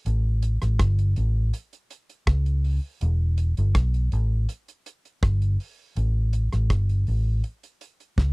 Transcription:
0.06 0.56 A1 loud
0.06 closed hi-hat loud
0.42 closed hi-hat medium
0.62 0.78 A1 medium
0.62 cross-stick medium
0.62 closed hi-hat medium
0.79 1.13 G1 medium
0.79 kick loud
0.79 cross-stick loud
0.79 closed hi-hat medium
0.99 closed hi-hat medium
1.16 1.50 A1 loud
1.16 closed hi-hat medium
1.53 closed hi-hat medium
1.73 closed hi-hat medium
1.90 closed hi-hat medium
2.10 closed hi-hat medium
2.27 2.78 C#2 loud
2.27 kick loud
2.27 cross-stick loud
2.27 closed hi-hat medium
2.46 closed hi-hat medium
2.64 open hi-hat medium
3.01 3.52 E1 loud
3.01 closed hi-hat loud
3.38 closed hi-hat medium
3.57 3.74 G1 medium
3.57 closed hi-hat medium
3.75 4.08 B1 medium
3.75 kick loud
3.75 cross-stick loud
3.75 closed hi-hat medium
3.94 closed hi-hat medium
4.12 4.46 A1 medium
4.12 closed hi-hat medium
4.49 closed hi-hat medium
4.68 closed hi-hat medium
4.86 closed hi-hat medium
5.05 closed hi-hat soft
5.23 5.56 G1 loud
5.23 kick loud
5.23 cross-stick loud
5.23 closed hi-hat medium
5.42 closed hi-hat medium
5.60 open hi-hat medium
5.96 6.47 A1 loud
5.96 closed hi-hat loud
6.33 closed hi-hat medium
6.52 6.69 A1 loud
6.52 cross-stick medium
6.52 closed hi-hat medium
6.70 7.03 G1 medium
6.70 kick loud
6.70 cross-stick loud
6.70 closed hi-hat medium
6.89 closed hi-hat medium
7.07 7.41 A1 loud
7.07 open hi-hat medium
7.44 closed hi-hat medium
7.63 closed hi-hat medium
7.81 closed hi-hat medium
8.00 closed hi-hat medium
8.18 8.32 C#2 loud
8.18 kick loud
8.18 snare medium

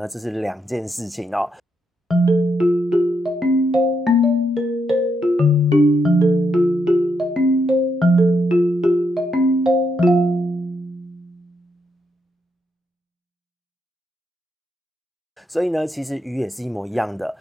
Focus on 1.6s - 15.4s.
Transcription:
2.11 2.43 F3 medium
2.28 2.77 A4 medium
2.60 2.91 F4 medium
2.92 3.09 F4 medium
2.92 3.25 G4 medium
3.26 3.75 D#5 medium
3.42 3.75 C4 medium
3.74 4.07 C5 medium
3.74 4.23 F5 medium
4.07 4.40 A#3 medium
4.23 4.73 D5 medium
4.57 4.88 A#4 medium
4.89 5.06 A#4 medium
4.89 5.22 C5 medium
5.23 5.72 F4 medium
5.39 5.72 D3 medium
5.72 6.05 D4 medium
5.72 6.21 G4 medium
6.05 6.38 F3 medium
6.22 6.70 A4 medium
6.54 6.86 F4 medium
6.87 7.03 F4 medium
6.87 7.20 G4 medium
7.20 7.69 D#5 medium
7.36 7.69 C4 medium
7.69 8.02 C5 medium
8.02 8.35 F3 medium
8.18 8.68 A4 medium
8.51 8.83 F4 medium
8.84 9.00 F4 medium
8.84 9.17 G4 medium
9.17 9.66 D#5 medium
9.33 9.66 C4 medium
9.66 9.99 C5 medium
9.66 10.06 F5 medium
9.99 13.27 F3 medium
9.99 13.31 F4 medium
10.07 13.35 F5 medium

